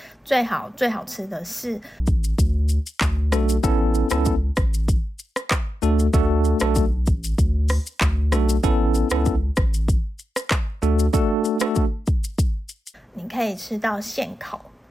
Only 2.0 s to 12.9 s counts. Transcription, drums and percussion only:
2.06 kick, shaker
2.24 shaker
2.38 kick, shaker
2.69 shaker
2.86 shaker
3.01 kick, clap, shaker
3.32 cross-stick, shaker
3.49 shaker
3.64 kick, shaker
3.94 shaker
4.10 cross-stick, shaker
4.25 kick, shaker
4.56 kick, cross-stick, shaker
4.74 shaker
4.88 kick, shaker
5.19 shaker
5.36 cross-stick, shaker
5.51 kick, cross-stick, clap, shaker
5.82 shaker
5.99 shaker
6.13 kick, shaker
6.44 shaker
6.60 cross-stick, shaker
6.75 kick, shaker
7.06 kick, shaker
7.24 shaker
7.38 kick, shaker
7.69 cross-stick, open hi-hat, shaker
7.86 shaker
8.01 kick, clap, shaker
8.32 cross-stick, shaker
8.49 shaker
8.64 kick, shaker
8.94 shaker
9.10 cross-stick, shaker
9.25 kick, shaker
9.56 kick, cross-stick, shaker
9.74 shaker
9.88 kick, shaker
10.19 shaker
10.36 cross-stick, shaker
10.51 kick, cross-stick, clap, shaker
10.82 shaker
10.99 shaker
11.14 kick, shaker
11.44 shaker
11.60 cross-stick, shaker
11.75 kick, shaker
12.06 kick, shaker
12.24 shaker
12.38 kick, shaker
12.69 shaker
12.86 shaker

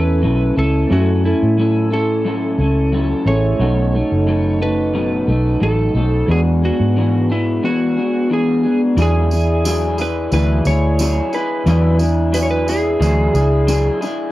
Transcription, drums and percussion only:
8.98 tambourine
9.31 tambourine
9.65 tambourine
9.98 tambourine
10.32 tambourine
10.65 tambourine
10.99 tambourine
11.33 tambourine
11.67 tambourine
11.99 tambourine
12.34 tambourine
12.68 tambourine
13.02 tambourine
13.35 tambourine
13.68 tambourine
14.02 tambourine

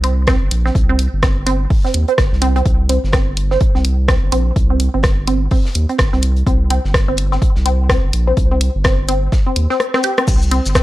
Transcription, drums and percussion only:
0.04 closed hi-hat
0.27 kick, cross-stick, snare, closed hi-hat
0.51 closed hi-hat
0.66 snare
0.75 kick, closed hi-hat
0.99 closed hi-hat
1.22 kick, cross-stick, snare, closed hi-hat
1.47 closed hi-hat
1.70 kick, open hi-hat
1.85 snare
1.94 closed hi-hat
2.08 closed hi-hat
2.18 kick, cross-stick, snare, closed hi-hat
2.33 snare
2.42 closed hi-hat
2.56 closed hi-hat
2.66 kick, closed hi-hat
2.89 closed hi-hat
3.04 snare
3.13 kick, cross-stick, snare, closed hi-hat
3.37 closed hi-hat
3.51 snare
3.61 kick, closed hi-hat
3.75 snare
3.84 closed hi-hat
4.08 kick, cross-stick, snare, closed hi-hat
4.32 closed hi-hat
4.56 kick, closed hi-hat
4.80 closed hi-hat
5.03 kick, cross-stick, snare, closed hi-hat
5.27 closed hi-hat
5.51 kick, open hi-hat
5.65 snare
5.75 closed hi-hat
5.89 closed hi-hat
5.98 kick, cross-stick, snare, closed hi-hat
6.12 snare
6.22 closed hi-hat
6.36 closed hi-hat
6.47 kick, closed hi-hat
6.70 closed hi-hat
6.84 snare
6.94 kick, cross-stick, snare, closed hi-hat
7.17 closed hi-hat
7.32 snare
7.42 kick, closed hi-hat
7.55 snare
7.66 closed hi-hat
7.89 kick, cross-stick, snare, closed hi-hat
8.13 closed hi-hat
8.37 kick, closed hi-hat
8.61 closed hi-hat
8.84 kick, cross-stick, snare, closed hi-hat
9.09 closed hi-hat
9.32 kick, snare, closed hi-hat
9.56 closed hi-hat
9.70 snare
9.80 cross-stick, closed hi-hat
9.94 cross-stick, snare
10.03 closed hi-hat
10.18 cross-stick, closed hi-hat
10.28 kick, closed hi-hat, crash, shaker
10.42 shaker
10.51 closed hi-hat
10.66 snare, shaker
10.75 kick, cross-stick, snare, closed hi-hat, shaker

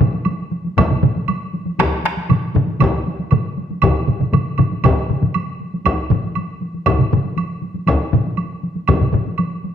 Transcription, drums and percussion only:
0.01 taiko low-mid, taiko mid, taiko high
0.14 taiko high
0.25 taiko high, high woodblock
0.51 taiko high
0.65 taiko high
0.77 taiko, taiko low-mid, taiko mid, taiko high, high woodblock
0.90 taiko low-mid, taiko mid
1.03 taiko low-mid, taiko mid, taiko high
1.16 taiko high
1.28 taiko high, high woodblock
1.53 taiko high
1.66 taiko high
1.79 taiko rim, taiko, taiko high, high woodblock
2.04 taiko rim, taiko high
2.17 taiko high
2.29 taiko low-mid, taiko mid, taiko high, high woodblock
2.55 taiko low-mid, taiko mid, taiko high
2.68 taiko high
2.80 taiko, taiko low-mid, taiko mid, taiko high, high woodblock
3.06 taiko high
3.19 taiko high
3.31 taiko low-mid, taiko mid, taiko high, high woodblock
3.57 taiko high
3.70 taiko high
3.82 taiko, taiko low-mid, taiko mid, taiko high, high woodblock
4.07 taiko low-mid, taiko mid, taiko high
4.19 taiko low-mid, taiko mid, taiko high
4.33 taiko low-mid, taiko mid, taiko high, high woodblock
4.58 taiko low-mid, taiko mid, taiko high, high woodblock
4.72 taiko high
4.84 taiko, taiko low-mid, taiko mid, taiko high, high woodblock
5.09 taiko low-mid, taiko mid, taiko high
5.22 taiko low-mid, taiko mid, taiko high
5.34 taiko high, high woodblock
5.61 taiko high
5.74 taiko high
5.86 taiko, taiko high, high woodblock
6.10 taiko low-mid, taiko mid, taiko high
6.25 taiko high
6.35 taiko high, high woodblock
6.62 taiko high
6.74 taiko high
6.86 taiko, taiko low-mid, taiko mid, taiko high, high woodblock
6.99 taiko low-mid, taiko mid
7.12 taiko low-mid, taiko mid, taiko high
7.24 taiko high
7.37 taiko high, high woodblock
7.62 taiko high
7.74 taiko high
7.87 taiko, taiko high, high woodblock
8.13 taiko low-mid, taiko mid, taiko high
8.26 taiko high
8.37 taiko high, high woodblock
8.63 taiko high
8.76 taiko high
8.88 taiko, taiko low-mid, taiko mid, taiko high, high woodblock
9.01 taiko low-mid, taiko mid
9.13 taiko low-mid, taiko mid, taiko high
9.27 taiko high
9.38 taiko high, high woodblock
9.64 taiko high

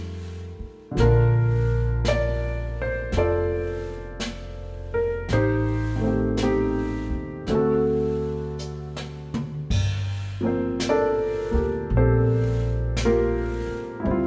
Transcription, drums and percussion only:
0.97 brush sweep, snare
2.05 brush sweep, snare, hi-hat pedal
3.12 brush sweep, snare
4.20 brush sweep, snare, hi-hat pedal
5.29 brush sweep, snare
6.37 brush sweep, snare, hi-hat pedal
7.47 brush sweep, snare
8.59 hi-hat pedal
8.96 snare
9.34 mid tom
9.70 brush sweep, kick, crash
10.80 brush sweep, snare, hi-hat pedal
11.89 brush sweep
12.97 brush sweep, snare, hi-hat pedal
14.04 brush sweep

